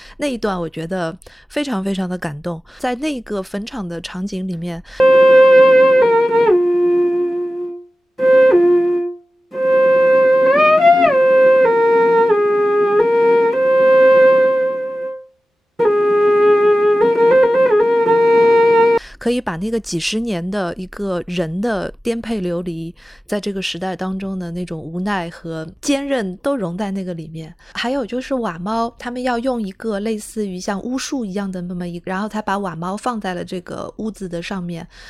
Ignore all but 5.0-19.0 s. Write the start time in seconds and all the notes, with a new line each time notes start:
Already playing: C5
6.01 A#4
6.32 A#4
6.52 F4
8.20 C5
8.53 F4
9.56 C5
10.46 D#5
10.81 F5
11.12 C5
11.65 A#4
12.31 G#4
12.99 A#4
13.52 C5
15.79 A#4
15.85 G#4
17.01 A#4
17.18 A#4
17.31 C5
17.43 A#4
17.54 C5
17.66 G#4
17.80 A#4
18.06 A#4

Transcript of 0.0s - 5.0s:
那一段我觉得非常非常的感动，在那个坟场的场景里面，